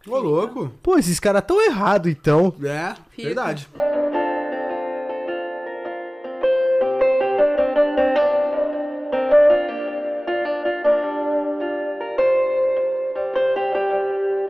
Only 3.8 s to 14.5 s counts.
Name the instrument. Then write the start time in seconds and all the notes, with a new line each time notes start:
steel-string acoustic guitar
Already playing: F2 D3 D4
3.93 E2
4.12 D2 C4 F4 A4
4.52 C4
4.69 D2 F4
5.09 A4
5.27 D2 F4
5.66 A#4
5.85 D2 F4
6.24 C4
6.41 D2 C5
6.81 C4 G4
6.99 D2 C5
7.20 G4
7.38 D4
7.57 D2 C4
7.76 D4
7.97 C4
8.15 E2 D4
8.53 F2
8.73 G2
9.12 C4 A#4
9.29 G2 D4
9.50 F4
9.68 A#3 G4
9.87 G2
10.27 F4
10.45 G2 D4
10.65 F4
10.84 A#3 D4
11.02 G2 G3
11.60 G2 F4
12.00 A#4
12.18 G2 C5
12.76 G2
13.15 G3
13.33 G2 C5
13.56 G4
13.72 G3 G4
13.90 G2 G3